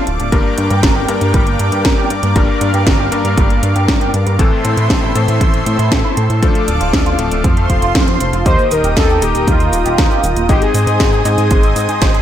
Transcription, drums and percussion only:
0.07 closed hi-hat
0.20 closed hi-hat
0.32 kick, closed hi-hat
0.58 closed hi-hat
0.70 closed hi-hat
0.83 kick, snare, closed hi-hat
1.08 closed hi-hat
1.21 closed hi-hat
1.34 kick, closed hi-hat
1.47 closed hi-hat
1.59 closed hi-hat
1.72 closed hi-hat
1.85 kick, snare, closed hi-hat
2.10 closed hi-hat
2.23 closed hi-hat
2.36 kick, closed hi-hat
2.61 closed hi-hat
2.74 closed hi-hat
2.87 kick, snare, closed hi-hat
3.12 closed hi-hat
3.25 closed hi-hat
3.37 kick, closed hi-hat
3.50 closed hi-hat
3.63 closed hi-hat
3.76 closed hi-hat
3.88 kick, snare, closed hi-hat
4.01 closed hi-hat
4.14 closed hi-hat
4.27 closed hi-hat
4.39 kick, closed hi-hat
4.65 closed hi-hat
4.77 closed hi-hat
4.90 kick, snare, closed hi-hat
5.15 closed hi-hat
5.28 closed hi-hat
5.41 kick, closed hi-hat
5.54 closed hi-hat
5.66 closed hi-hat
5.79 closed hi-hat
5.92 kick, snare, closed hi-hat
6.17 closed hi-hat
6.30 closed hi-hat
6.43 kick, closed hi-hat
6.55 closed hi-hat
6.68 closed hi-hat
6.81 closed hi-hat
6.93 kick, snare, closed hi-hat
7.06 closed hi-hat
7.19 closed hi-hat
7.31 closed hi-hat
7.44 kick, closed hi-hat
7.57 closed hi-hat
7.70 kick, closed hi-hat
7.82 closed hi-hat
7.95 kick, snare, closed hi-hat
8.08 closed hi-hat
8.20 closed hi-hat
8.33 closed hi-hat
8.46 kick, closed hi-hat, cabasa
8.59 cabasa
8.71 closed hi-hat, cabasa
8.84 closed hi-hat, cabasa
8.97 kick, snare, closed hi-hat, cabasa
9.09 cabasa
9.22 closed hi-hat, cabasa
9.35 closed hi-hat, cabasa
9.48 kick, closed hi-hat, cabasa
9.60 closed hi-hat, cabasa
9.73 closed hi-hat, cabasa
9.86 closed hi-hat, cabasa
9.98 kick, snare, closed hi-hat, cabasa
10.11 cabasa
10.24 closed hi-hat, cabasa
10.37 closed hi-hat, cabasa
10.49 kick, closed hi-hat, cabasa
10.62 closed hi-hat, cabasa
10.74 closed hi-hat, cabasa
10.87 closed hi-hat, cabasa
11.00 kick, snare, closed hi-hat, cabasa
11.13 cabasa
11.25 closed hi-hat, cabasa
11.38 closed hi-hat, cabasa
11.51 kick, closed hi-hat, cabasa
11.63 closed hi-hat, cabasa
11.76 closed hi-hat, cabasa
11.89 closed hi-hat, cabasa
12.02 kick, snare, closed hi-hat, cabasa
12.14 closed hi-hat, cabasa

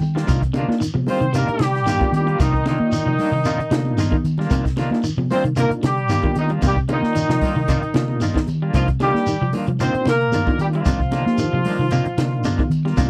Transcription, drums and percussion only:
0.01 high tom, shekere
0.15 snare, low conga
0.27 kick, closed hi-hat, low conga, shekere
0.42 kick, closed hi-hat
0.54 closed hi-hat, high conga, shekere
0.71 snare
0.81 closed hi-hat, shekere
0.95 high conga
1.07 open hi-hat, low conga, shekere
1.22 closed hi-hat
1.34 closed hi-hat, shekere
1.48 closed hi-hat
1.59 snare, closed hi-hat, high conga, shekere
1.75 snare, closed hi-hat
1.86 snare, closed hi-hat, high conga, shekere
2.01 kick, high conga
2.14 closed hi-hat, high conga, shekere
2.27 closed hi-hat, high conga
2.40 kick, closed hi-hat, low conga, shekere
2.54 kick
2.66 snare, closed hi-hat, high conga, shekere
2.92 closed hi-hat, shekere
3.18 open hi-hat, low conga, shekere
3.45 closed hi-hat, shekere
3.60 closed hi-hat
3.71 snare, closed hi-hat, high conga, shekere
3.85 high conga
3.98 snare, closed hi-hat, high conga, shekere
4.11 kick, high conga
4.25 closed hi-hat, shekere
4.38 snare, high conga
4.50 kick, closed hi-hat, low conga, shekere
4.65 kick, snare, closed hi-hat
4.77 snare, closed hi-hat, high conga, shekere
4.93 snare
5.04 closed hi-hat, shekere
5.18 high conga
5.30 open hi-hat, low conga, shekere
5.45 closed hi-hat
5.56 closed hi-hat, shekere
5.71 closed hi-hat
5.83 snare, closed hi-hat, high conga, shekere
5.97 closed hi-hat
6.09 snare, closed hi-hat, high conga, shekere
6.23 kick, high conga
6.35 closed hi-hat, high conga, shekere
6.49 closed hi-hat, high conga
6.62 kick, closed hi-hat, low conga, shekere
6.76 kick
6.89 closed hi-hat, high conga, shekere
7.04 snare
7.15 closed hi-hat, shekere
7.30 snare
7.41 kick, open hi-hat, low conga, shekere
7.56 low conga
7.68 kick, closed hi-hat, shekere
7.83 closed hi-hat
7.94 snare, closed hi-hat, high conga, shekere
8.08 high conga
8.20 snare, closed hi-hat, high conga, shekere
8.35 kick, snare, high conga
8.47 closed hi-hat, high conga, shekere
8.73 kick, closed hi-hat, low conga, shekere
8.88 kick, closed hi-hat
9.00 snare, closed hi-hat, high conga, shekere
9.15 snare
9.27 closed hi-hat, shekere
9.53 open hi-hat, low conga, shekere
9.67 closed hi-hat, low conga
9.80 closed hi-hat, shekere
9.94 closed hi-hat
10.05 snare, closed hi-hat, high conga, shekere
10.21 closed hi-hat
10.32 closed hi-hat, high conga, shekere
10.47 kick, high conga
10.59 closed hi-hat, shekere
10.73 closed hi-hat
10.85 kick, closed hi-hat, low conga, shekere
11.00 kick
11.12 snare, closed hi-hat, high conga, shekere
11.27 snare
11.38 closed hi-hat, shekere
11.64 open hi-hat, low conga, shekere
11.91 closed hi-hat, shekere
12.05 closed hi-hat
12.18 snare, closed hi-hat, high conga, shekere
12.44 closed hi-hat, high conga, shekere
12.59 kick, high conga
12.71 closed hi-hat, shekere
12.86 snare, high conga
12.97 kick, closed hi-hat, low conga, shekere

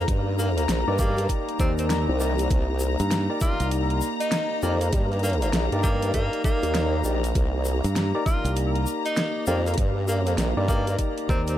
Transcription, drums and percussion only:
0.08 kick, closed hi-hat, shaker
0.39 cross-stick, shaker
0.58 closed hi-hat, shaker
0.69 snare, closed hi-hat, shaker
0.99 kick, shaker
1.17 closed hi-hat, shaker
1.29 kick, closed hi-hat, shaker
1.49 closed hi-hat
1.60 kick, shaker
1.78 closed hi-hat, shaker
1.90 snare, closed hi-hat, shaker
2.20 shaker
2.39 closed hi-hat, shaker
2.50 kick, closed hi-hat, shaker
2.79 cross-stick, shaker
2.99 closed hi-hat, shaker
3.11 snare, closed hi-hat, shaker
3.41 kick, shaker
3.60 closed hi-hat, shaker
3.71 closed hi-hat, shaker
3.90 closed hi-hat
4.01 shaker
4.20 closed hi-hat, shaker
4.32 snare, closed hi-hat, shaker
4.62 shaker
4.81 cross-stick, closed hi-hat, shaker
4.93 kick, closed hi-hat, shaker
5.12 closed hi-hat
5.19 cross-stick, closed hi-hat
5.23 closed hi-hat, shaker
5.30 closed hi-hat
5.33 closed hi-hat
5.42 closed hi-hat, shaker
5.53 snare, closed hi-hat, shaker
5.72 closed hi-hat
5.84 kick, shaker
6.02 closed hi-hat, shaker
6.14 kick, closed hi-hat, shaker
6.33 closed hi-hat
6.44 kick, shaker
6.63 closed hi-hat, shaker
6.75 snare, closed hi-hat, shaker
7.04 shaker
7.24 closed hi-hat, shaker
7.35 kick, closed hi-hat, shaker
7.65 cross-stick, shaker
7.84 closed hi-hat, shaker
7.95 snare, closed hi-hat, shaker
8.26 kick, shaker
8.45 closed hi-hat, shaker
8.56 closed hi-hat, shaker
8.75 closed hi-hat
8.86 shaker
9.05 closed hi-hat, shaker
9.16 snare, closed hi-hat, shaker
9.46 shaker
9.66 cross-stick, closed hi-hat, shaker
9.74 kick, closed hi-hat
9.78 closed hi-hat, shaker
10.08 cross-stick, shaker
10.26 closed hi-hat, shaker
10.38 snare, closed hi-hat, shaker
10.68 kick, shaker
10.87 closed hi-hat, shaker
10.99 kick, closed hi-hat, shaker
11.18 closed hi-hat
11.29 kick, shaker
11.48 closed hi-hat, shaker

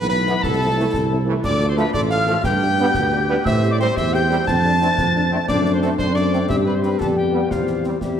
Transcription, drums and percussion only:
0.10 snare
0.27 snare
0.43 concert bass drum, snare
0.94 concert bass drum, snare
1.44 concert bass drum, snare, crash
1.60 snare
1.77 snare
1.94 concert bass drum, snare
2.11 snare
2.27 snare
2.44 concert bass drum, snare
2.78 snare
2.94 concert bass drum, snare
3.46 concert bass drum, snare
3.63 snare
3.80 snare
3.97 concert bass drum, snare
4.14 snare
4.31 snare
4.48 concert bass drum, snare
4.82 snare
4.98 concert bass drum, snare
5.49 concert bass drum, snare, crash
5.66 snare
5.82 snare
5.99 concert bass drum, snare
6.16 snare
6.33 snare
6.50 concert bass drum, snare
6.83 snare
7.01 concert bass drum, snare
7.51 concert bass drum, snare
7.67 snare
7.84 snare
8.01 concert bass drum, snare

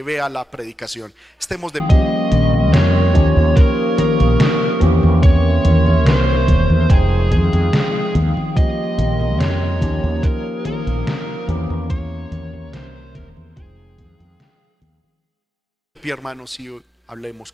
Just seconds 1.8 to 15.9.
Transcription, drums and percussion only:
1.90 kick, closed hi-hat, high conga
2.32 closed hi-hat, high conga
2.54 high conga
2.74 snare, closed hi-hat, high conga
3.15 kick, closed hi-hat, high conga
3.37 high conga
3.57 kick, closed hi-hat, high conga
3.98 closed hi-hat, high conga
4.20 closed hi-hat, high conga
4.40 snare, closed hi-hat, high conga
4.81 closed hi-hat, high conga
5.03 high conga
5.23 kick, closed hi-hat, high conga
5.65 closed hi-hat, high conga
5.87 high conga
6.07 snare, closed hi-hat, high conga
6.48 kick, closed hi-hat, high conga
6.70 high conga
6.90 kick, closed hi-hat
7.32 kick, closed hi-hat, high conga
7.53 closed hi-hat, high conga
7.73 snare, closed hi-hat, high conga
8.15 closed hi-hat, high conga
8.37 high conga
8.57 kick, closed hi-hat, high conga
8.99 closed hi-hat, high conga
9.21 high conga
9.41 snare, closed hi-hat, high conga
9.82 kick, closed hi-hat, high conga
10.04 high conga
10.23 kick, closed hi-hat, high conga
10.65 closed hi-hat, high conga
10.87 closed hi-hat, high conga
11.07 snare, closed hi-hat, high conga
11.49 closed hi-hat, high conga
11.71 high conga
11.90 kick, closed hi-hat, high conga
12.32 closed hi-hat, high conga
12.54 high conga
12.73 snare, closed hi-hat, high conga
13.15 kick, snare, closed hi-hat, high conga
13.37 high conga
13.57 kick, closed hi-hat, high conga
13.98 kick, closed hi-hat, high conga
14.20 closed hi-hat, high conga
14.40 snare, closed hi-hat, high conga
14.82 closed hi-hat, high conga
15.04 high conga

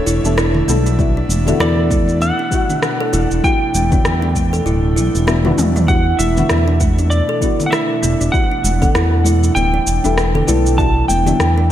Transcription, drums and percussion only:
0.07 shaker
0.25 high bongo, shaker
0.38 cross-stick, shaker
0.55 low conga
0.68 high conga, shaker
0.86 shaker
0.99 kick, shaker
1.29 high conga, shaker
1.47 low conga, shaker
1.60 cross-stick, shaker
1.91 kick, high conga, shaker
2.08 high bongo, shaker
2.22 shaker
2.52 kick, shaker
2.70 high bongo, low conga, shaker
2.83 cross-stick, shaker
3.13 shaker
3.31 shaker
3.44 kick, shaker
3.75 high conga, shaker
3.92 kick, low conga, shaker
4.05 cross-stick, shaker
4.23 high bongo
4.36 kick, high conga, shaker
4.54 high bongo, shaker
4.67 shaker
4.97 shaker
5.15 high bongo, shaker
5.28 cross-stick, shaker
5.45 high tom, low conga
5.58 mid tom, high conga, shaker
5.76 mid tom, shaker
5.89 kick, shaker
6.20 high conga, shaker
6.37 low conga, shaker
6.49 cross-stick, shaker
6.80 kick, high conga, shaker
6.98 high bongo, shaker
7.11 shaker
7.42 kick, shaker
7.60 high bongo, low conga, shaker
7.73 cross-stick, shaker
8.03 shaker
8.21 shaker
8.34 kick, shaker
8.64 high conga, shaker
8.82 kick, low conga, shaker
8.95 cross-stick, shaker
9.25 high conga, shaker
9.43 high bongo, shaker
9.56 shaker
9.87 shaker
10.05 high bongo, shaker
10.18 cross-stick, shaker
10.35 low conga
10.47 high conga, shaker
10.66 shaker
10.78 kick, shaker
11.08 high conga, shaker
11.26 low conga, shaker
11.40 cross-stick, shaker

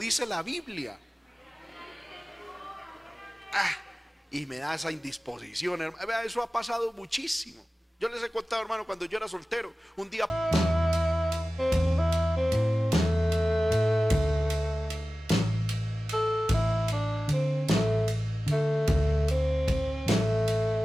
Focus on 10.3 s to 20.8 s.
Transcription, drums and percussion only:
10.52 snare, ride
10.93 ride
11.32 ride
11.72 kick, ride
12.12 ride
12.52 ride
12.92 snare, ride
13.32 ride
13.72 ride
14.10 kick, ride
14.50 ride
14.90 ride
15.29 snare, ride
15.69 ride
16.09 ride
16.49 kick, ride
16.88 ride
17.29 ride
17.68 snare, ride
18.08 ride
18.48 ride
18.87 kick, ride
19.28 ride
19.68 kick, ride
20.08 snare, ride
20.48 ride

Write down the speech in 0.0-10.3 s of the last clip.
dice la Biblia. Ah, y me da esa indisposición. Eso ha pasado muchísimo. Yo les he contado, hermano, cuando yo era soltero, un día